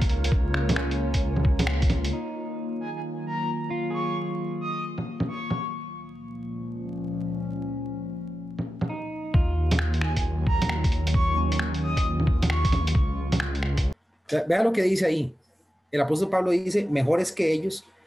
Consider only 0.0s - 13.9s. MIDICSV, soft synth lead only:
0, 0, Header, 1, 2, 480
1, 0, Start_track
1, 0, Key_signature, -6, "minor"
1, 0, Tempo, 451128
1, 338, Time_signature, 4, 2, 24, 8
1, 14818, End_track
2, 0, Start_track
2, 0, Title_t, "Soft synth lead"
2, 0, Program_c, 0, 80
2, 2983, Note_on_c, 0, 80, 80
2, 3082, Note_off_c, 0, 80, 0
2, 3147, Note_on_c, 0, 80, 70
2, 3194, Note_off_c, 0, 80, 0
2, 3471, Note_on_c, 0, 82, 91
2, 3721, Note_off_c, 0, 82, 0
2, 4184, Note_on_c, 0, 85, 90
2, 4437, Note_off_c, 0, 85, 0
2, 4902, Note_on_c, 0, 87, 86
2, 5156, Note_off_c, 0, 87, 0
2, 5618, Note_on_c, 0, 85, 82
2, 6017, Note_off_c, 0, 85, 0
2, 10669, Note_on_c, 0, 80, 86
2, 10765, Note_off_c, 0, 80, 0
2, 10833, Note_on_c, 0, 80, 75
2, 10877, Note_off_c, 0, 80, 0
2, 11141, Note_on_c, 0, 82, 97
2, 11395, Note_off_c, 0, 82, 0
2, 11852, Note_on_c, 0, 85, 93
2, 12111, Note_off_c, 0, 85, 0
2, 12584, Note_on_c, 0, 87, 90
2, 12837, Note_off_c, 0, 87, 0
2, 13296, Note_on_c, 0, 85, 92
2, 13696, Note_off_c, 0, 85, 0
2, 14818, End_track
0, 0, End_of_file